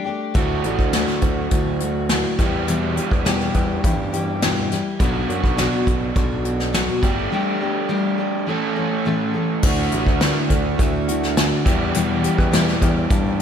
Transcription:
0.05 steel-string acoustic guitar A3 D4 G4
0.34 picked electric bass D2, steel-string acoustic guitar D3 A3 E4 F#4, overdriven electric guitar F#3 D4, kick, closed hi-hat
0.64 picked electric bass A1, steel-string acoustic guitar A3 E4 F#4, closed hi-hat
0.79 picked electric bass D2, kick
0.93 steel-string acoustic guitar D3 A3 E4 F#4, snare, closed hi-hat
1.08 snare
1.21 picked electric bass D2, steel-string acoustic guitar A3 E4 F#4, kick, closed hi-hat
1.51 picked electric bass D2, steel-string acoustic guitar D3 A3 E4 F#4, kick, closed hi-hat
1.80 steel-string acoustic guitar A3 E4 F#4, closed hi-hat
2.09 steel-string acoustic guitar D3 A3 E4 F#4, snare, closed hi-hat
2.38 overdriven electric guitar E2 B2, picked electric bass E2, steel-string acoustic guitar E3 G3 E4 G4, kick, snare, closed hi-hat
2.67 steel-string acoustic guitar E2 B2 E3 G3 E4 G4, closed hi-hat
2.96 steel-string acoustic guitar E3 G3 E4 G4, closed hi-hat
3.11 picked electric bass E2, kick
3.25 steel-string acoustic guitar E2 B2 E3 G3 E4 G4, snare, closed hi-hat
3.41 snare
3.54 picked electric bass E2, steel-string acoustic guitar E3 G3 E4 G4, kick, closed hi-hat
3.83 picked electric bass G2, steel-string acoustic guitar E3 G3 E4 G4, kick, closed hi-hat
4.12 steel-string acoustic guitar E3 G3 E4 G4, closed hi-hat
4.42 steel-string acoustic guitar E2 B2 E3 G3 E4 G4, snare, closed hi-hat
4.71 steel-string acoustic guitar E3 G3 E4 G4, snare, closed hi-hat
5.00 picked electric bass B1, steel-string acoustic guitar B2 F#3 B3 D4 F#4, kick, closed hi-hat
5.29 picked electric bass F#2, steel-string acoustic guitar B3 D4 F#4, closed hi-hat
5.44 picked electric bass B1, kick
5.57 steel-string acoustic guitar B2 F#3 B3 D4 F#4, snare, closed hi-hat
5.86 picked electric bass B1, steel-string acoustic guitar B3 D4 F#4, kick, closed hi-hat
6.15 picked electric bass B1, steel-string acoustic guitar F#3 B3 D4 F#4, kick, closed hi-hat
6.45 steel-string acoustic guitar B3 D4 F#4, closed hi-hat
6.60 snare
6.73 steel-string acoustic guitar B2 F#3 B3 D4 F#4, snare, closed hi-hat
7.02 picked electric bass G1, overdriven electric guitar G3, steel-string acoustic guitar A3 D4 G4, kick, closed hi-hat
7.32 steel-string acoustic guitar G3 A3 D4 G4
7.61 steel-string acoustic guitar A3 D4 G4
7.89 steel-string acoustic guitar G3 A3 D4 G4
8.18 steel-string acoustic guitar A3 D4 G4
8.46 overdriven electric guitar A2, steel-string acoustic guitar E3 A3 C#4 A4
8.76 steel-string acoustic guitar A3 C#4 A4
9.05 steel-string acoustic guitar A2 E3 A3 C#4 A4
9.34 steel-string acoustic guitar A3 C#4 A4
9.63 picked electric bass D2, steel-string acoustic guitar D3 A3 E4 F#4, overdriven electric guitar D4, kick, crash
9.91 picked electric bass A1, steel-string acoustic guitar A3 E4 F#4, closed hi-hat
10.06 picked electric bass D2, kick
10.20 steel-string acoustic guitar D3 A3 E4 F#4, snare, closed hi-hat
10.48 picked electric bass D2, steel-string acoustic guitar A3 E4 F#4, kick, closed hi-hat
10.78 picked electric bass D2, steel-string acoustic guitar D3 A3 E4 F#4, kick, closed hi-hat
11.08 steel-string acoustic guitar A3 E4 F#4, closed hi-hat
11.23 snare
11.37 steel-string acoustic guitar D3 A3 E4 F#4, snare, closed hi-hat
11.65 overdriven electric guitar E2 B2 B3, picked electric bass E2, steel-string acoustic guitar E3 G3 E4 G4, kick, snare, closed hi-hat
11.94 steel-string acoustic guitar E2 B2 E3 G3 E4 G4, closed hi-hat
12.23 steel-string acoustic guitar E3 G3 E4 G4, closed hi-hat
12.38 picked electric bass E2, kick
12.52 steel-string acoustic guitar E2 B2 E3 G3 E4 G4, snare, closed hi-hat
12.68 snare
12.81 picked electric bass E2, steel-string acoustic guitar E3 G3 E4 G4, kick, closed hi-hat
13.10 picked electric bass G2, steel-string acoustic guitar E3 G3 E4 G4, kick, closed hi-hat

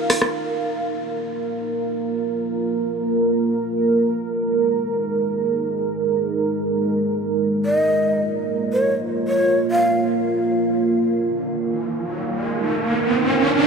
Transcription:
Already playing: ambient pad D#4 A#4 F5
0.10 cross-stick, open hi-hat
0.22 cross-stick
0.31 ambient pad A#3 F4 A#4
3.77 ambient pad G#3 D#4
7.22 ambient pad A#3 F4
7.65 shakuhachi D#5
8.73 shakuhachi C#5
9.28 shakuhachi C#5
9.71 shakuhachi F5
10.67 ambient pad D#4 A#4 F5, riser

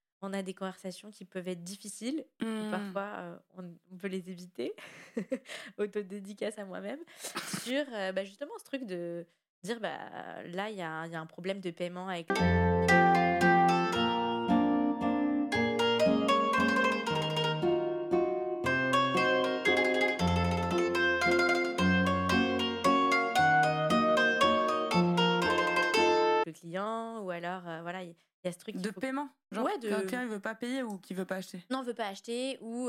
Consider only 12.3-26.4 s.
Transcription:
12.36 nylon-string guitar F2, mandolin A4
12.88 nylon-string guitar F3 A3 C4, mandolin G4
13.15 mandolin F4
13.41 nylon-string guitar F3 A3 C4, mandolin G4
13.69 mandolin A4
13.92 nylon-string guitar A#2, mandolin A#4
14.48 nylon-string guitar A#3 C4 D4
15.01 nylon-string guitar A#3 C4 D4
15.52 nylon-string guitar A#2, mandolin G#4
15.79 mandolin A#4
16.00 mandolin D#5
16.05 nylon-string guitar G#3 A#3 C#4
16.28 mandolin C#5
16.53 mandolin C5
16.58 nylon-string guitar G#3 A#3 C#4, mandolin C5
16.68 mandolin C5
16.76 mandolin C5
16.84 mandolin C5
16.92 mandolin C5
17.07 nylon-string guitar D#3, mandolin A#4
17.15 mandolin A#4
17.22 mandolin A#4
17.30 mandolin A#4
17.37 mandolin A#4
17.44 mandolin A#4
17.62 nylon-string guitar D#4 F4 F#4
18.11 nylon-string guitar D#4 F4 F#4
18.64 nylon-string guitar C3, mandolin C5
18.93 mandolin C#5
19.14 nylon-string guitar C4 D#4 F#4, mandolin C5
19.44 mandolin A#4
19.65 nylon-string guitar C4 D#4 F#4, mandolin G#4
19.77 mandolin G#4
19.84 mandolin G#4
19.94 mandolin G#4
20.01 mandolin G#4
20.08 mandolin G#4
20.19 nylon-string guitar F2, mandolin A4
20.27 mandolin A4
20.36 mandolin A4
20.44 mandolin A4
20.51 mandolin A4
20.57 mandolin A4
20.63 mandolin A4
20.71 nylon-string guitar A3 C4 F4, mandolin A4
20.78 mandolin A4
20.95 mandolin C5
21.21 mandolin F5
21.26 nylon-string guitar A3 C4 F4
21.31 mandolin F5
21.39 mandolin F5
21.49 mandolin F5
21.55 mandolin F5
21.64 mandolin F5
21.78 nylon-string guitar F#2, mandolin C5
22.06 mandolin C#5
22.29 nylon-string guitar A#3 C#4 F#4, mandolin C5
22.59 mandolin A#4
22.84 nylon-string guitar A#3 C#4 F#4, mandolin C#5
23.12 mandolin F5
23.35 nylon-string guitar D#3, mandolin F#5
23.63 mandolin D#5
23.90 nylon-string guitar A#3 D#4 F#4, mandolin D#5
24.17 mandolin C5
24.41 nylon-string guitar A#3 D#4 F#4, mandolin C#5
24.68 mandolin D#5
24.91 nylon-string guitar F3, mandolin A4
25.17 mandolin A#4
25.42 nylon-string guitar D#4 F4 A4, mandolin C5
25.50 mandolin C5
25.58 mandolin C5
25.67 mandolin C5
25.76 mandolin C5
25.83 mandolin C5
25.94 nylon-string guitar D#4 F4, mandolin A4
25.98 nylon-string guitar A4

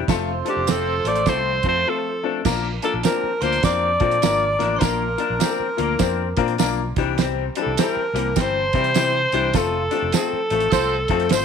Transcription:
Already playing: tonewheel organ C4
0.07 fingered electric bass F1, tonewheel organ F3 A4, grand piano A3 C4 F4 A4, horn section F4 A4 C5, clean electric guitar F4, kick, snare, closed hi-hat, tambourine
0.45 grand piano A3 C4 F4 A4, clean electric guitar D4, closed hi-hat
0.49 alto saxophone G4
0.56 fingered electric bass F1
0.67 grand piano A3 C4 F4 C5, clean electric guitar C4, alto saxophone A4, snare, closed hi-hat, tambourine
1.04 fingered electric bass A1, grand piano A3 C4 F4 A4, clean electric guitar A3, alto saxophone D5, closed hi-hat
1.16 closed hi-hat
1.26 fingered electric bass C2, grand piano A3 C4 F4 A4, clean electric guitar C4, alto saxophone C5, kick, snare, closed hi-hat, tambourine
1.63 fingered electric bass F2, grand piano A3 C4 F4 A4, clean electric guitar C4, kick, closed hi-hat
1.68 alto saxophone C5
1.87 grand piano A3 C4 F4 A4, alto saxophone A4
2.23 grand piano A3 C4 F4 A4, clean electric guitar D4
2.45 fingered electric bass A#1, grand piano F3 A#3 D4 F4 A#4, clean electric guitar A#3, kick, snare, crash, tambourine
2.82 grand piano F3 A#3 D4 F4 A#4, clean electric guitar D4, alto saxophone A4, glockenspiel A5, closed hi-hat
2.94 fingered electric bass A#1
3.03 grand piano F3 A#3 D4 F4 A#4, clean electric guitar C4, alto saxophone A#4, glockenspiel A#5, snare, closed hi-hat, tambourine
3.23 muted fingered electric bass stroke
3.41 fingered electric bass D2, grand piano F3 A#3 D4 F4 A#4, clean electric guitar A#3, alto saxophone C5, glockenspiel C6, closed hi-hat
3.53 closed hi-hat
3.63 fingered electric bass F2, grand piano F3 A#3 D4 F4 A#4, clean electric guitar C4, alto saxophone D5, glockenspiel D6, kick, snare, closed hi-hat, tambourine
4.00 fingered electric bass A#2, grand piano F3 A#3 D4 F4 A4, clean electric guitar C4, kick, closed hi-hat
4.11 closed hi-hat
4.22 fingered electric bass G#1, grand piano F3 A#3 D4 F4 A#4, snare, closed hi-hat, tambourine
4.59 fingered electric bass A1, grand piano F3 A#3 D4 F4 A#4, clean electric guitar D4, snare, closed hi-hat
4.76 grand piano A#3 A#4, alto saxophone C5, glockenspiel C6
4.80 fingered electric bass A#1, grand piano F3 D4 F4, clean electric guitar A#3, alto saxophone A#4, glockenspiel A#5, kick, snare, closed hi-hat, tambourine
5.17 grand piano F3 A#3 D4 F4 A#4, clean electric guitar D4, closed hi-hat
5.30 fingered electric bass A#1
5.39 grand piano F3 A#3 D4 F4 A#4, clean electric guitar C4, glockenspiel A#5, snare, closed hi-hat, tambourine
5.45 alto saxophone A#4
5.60 muted fingered electric bass stroke
5.77 fingered electric bass D2, grand piano F3 A#3 D4 F4 A#4, clean electric guitar A#3, closed hi-hat
5.99 fingered electric bass F2, grand piano F3 A#3 D4 F4 C5, clean electric guitar C4, kick, snare, closed hi-hat, tambourine
6.37 fingered electric bass A#2, grand piano F3 A#3 D4 F4 A#4, clean electric guitar C4, kick, closed hi-hat
6.48 closed hi-hat
6.58 fingered electric bass B1, grand piano F3 A#3 D4 F4 A#4, snare, closed hi-hat, tambourine
6.96 fingered electric bass C2, grand piano E3 G3 C4 E4 G4, clean electric guitar D4, kick, snare, closed hi-hat
7.18 clean electric guitar C4, snare, closed hi-hat, tambourine
7.55 grand piano E3 G3 C4 E4 G4, clean electric guitar D4, glockenspiel A5, closed hi-hat
7.61 alto saxophone A4
7.66 fingered electric bass C2
7.77 grand piano E3 G3 C4 E4 G4, clean electric guitar C4, glockenspiel A#5, snare, closed hi-hat, tambourine
7.83 alto saxophone A#4
7.96 muted fingered electric bass stroke
8.14 fingered electric bass C2, grand piano E3 G3 C4 E4 G4, clean electric guitar A#3, closed hi-hat
8.36 fingered electric bass G1, grand piano E3 G3 C4 E4 G4, clean electric guitar C4, kick, snare, closed hi-hat, tambourine
8.40 alto saxophone C5, glockenspiel C6
8.73 fingered electric bass C3, grand piano E3 G3 C4 E4 G4, clean electric guitar C4, kick, closed hi-hat
8.84 closed hi-hat
8.94 grand piano E3 G3 C4 E4 G4, snare, closed hi-hat, tambourine
9.32 fingered electric bass C2, grand piano E3 G3 C4 E4 G4, clean electric guitar D4, closed hi-hat
9.54 fingered electric bass F1, grand piano F3 A3 C4 F4 A4, clean electric guitar F4, alto saxophone A4, glockenspiel A5, kick, snare, closed hi-hat, tambourine
9.91 grand piano F3 A3 C4 F4 G4, clean electric guitar D4, closed hi-hat
10.02 fingered electric bass F1
10.12 grand piano F3 A3 C4 F4 A4, clean electric guitar C4, alto saxophone A4, glockenspiel A5, snare, closed hi-hat, tambourine
10.33 muted fingered electric bass stroke
10.50 fingered electric bass A1, grand piano F3 A3 C4 F4 A4, clean electric guitar A3, closed hi-hat
10.60 closed hi-hat
10.71 fingered electric bass C2, grand piano F3 A3 C4 F4 A4, clean electric guitar C4, horn section F4 A4 C5, kick, snare, closed hi-hat, tambourine
11.08 fingered electric bass F2, grand piano F3 A3 C4 F4 A4, clean electric guitar C4, kick, closed hi-hat
11.20 closed hi-hat
11.29 fingered electric bass G#1, grand piano F3 A3 C4 F4 C5, alto saxophone C5, glockenspiel C6, snare, closed hi-hat, tambourine

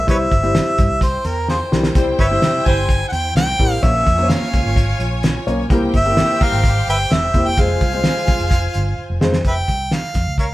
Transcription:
0.07 fingered electric bass C2, upright piano G3 C4 E4 G4 C5, harmonica B4 C#5 E5, kick, closed hi-hat
0.31 fingered electric bass G1, kick, closed hi-hat
0.43 upright piano G3 C4 E4 G4 C5, closed hi-hat
0.55 snare, closed hi-hat
0.78 fingered electric bass G2, kick, closed hi-hat
0.90 fingered electric bass C2
1.01 string section E4 C5 G5, harmonica C5, kick, closed hi-hat
1.25 fingered electric bass E2, harmonica A#4, closed hi-hat
1.48 harmonica F4 G#4 C5, snare
1.72 fingered electric bass B1, upright piano G3 C4 E4 G4 A#4, snare
1.83 snare
1.95 fingered electric bass C2, horn section G3 E4 C5, upright piano G3 C4 E4 G4 C5, kick, closed hi-hat
2.19 fingered electric bass G1, harmonica B4 C#5 E5, kick, closed hi-hat
2.31 upright piano G3 C4 E4 G4 C5
2.42 fingered electric bass C3, snare, closed hi-hat
2.66 fingered electric bass G1, horn section G3 E4 C5, harmonica G#5, kick, snare, closed hi-hat
2.89 kick, closed hi-hat
3.08 fingered electric bass E2, harmonica F#5 G5
3.13 closed hi-hat
3.35 fingered electric bass C2, harmonica G5, snare, closed hi-hat
3.59 fingered electric bass A1, upright piano G3 C4 E4 G4 A#4, kick, open hi-hat
3.72 harmonica F5
3.83 fingered electric bass A#1, upright piano A#3 C#4 F4 A#4 C#5, string section F4 C#5 G#5, harmonica E5, kick, closed hi-hat
4.06 fingered electric bass F2, kick, closed hi-hat
4.18 upright piano A#3 C#4 F4 A#4 C5, closed hi-hat
4.24 upright piano C#5
4.30 harmonica F5, snare, closed hi-hat
4.42 snare
4.53 fingered electric bass C#2, kick, closed hi-hat
4.65 fingered electric bass G#1
4.76 kick, closed hi-hat
4.99 fingered electric bass A#1, closed hi-hat
5.23 snare, closed hi-hat
5.47 fingered electric bass B1, upright piano A#3 C#4 F4 A#4 C#5, closed hi-hat
5.69 fingered electric bass C2, horn section G3 E4 A#4, upright piano A#3 C4 E4 G4 A#4, string section G4 C5 G5, kick, closed hi-hat
5.94 fingered electric bass G1, harmonica E5, kick, closed hi-hat
6.05 upright piano A#3 C4 C#4 G4 A#4, closed hi-hat
6.11 upright piano E4
6.17 snare, closed hi-hat
6.29 snare
6.40 fingered electric bass C2, horn section E3 G3 A#4, harmonica F5, kick, closed hi-hat
6.52 fingered electric bass G#1, closed hi-hat
6.64 kick, closed hi-hat
6.87 fingered electric bass G1, harmonica B4 E5 G5, closed hi-hat
7.10 fingered electric bass E1, harmonica E5, snare, closed hi-hat
7.34 fingered electric bass E1, upright piano A#3 C4 E4 G4 C5, kick, closed hi-hat
7.48 harmonica G5
7.57 fingered electric bass F1, upright piano G#3 C4 F4 G#4 C5, string section F4 C5 G#5, harmonica F5, kick, closed hi-hat
7.81 fingered electric bass C2, kick, closed hi-hat
7.92 upright piano G#3 C4 F4 G#4 C5, closed hi-hat
8.04 snare, closed hi-hat
8.17 snare
8.27 fingered electric bass C2, kick, snare, closed hi-hat
8.39 fingered electric bass F1, closed hi-hat
8.51 kick, closed hi-hat
8.74 fingered electric bass G1, closed hi-hat
9.10 fingered electric bass F1
9.21 fingered electric bass F2, upright piano G#3 C4 F4 G#4 C5, snare
9.33 snare
9.44 fingered electric bass F1, harmonica B4 E5 G5, kick, closed hi-hat
9.68 fingered electric bass C2, kick, closed hi-hat
9.91 harmonica F5, snare, closed hi-hat
10.04 snare
10.14 fingered electric bass F2, kick, snare, closed hi-hat
10.26 fingered electric bass C#2
10.38 harmonica A#4 C#5 F5, kick, closed hi-hat

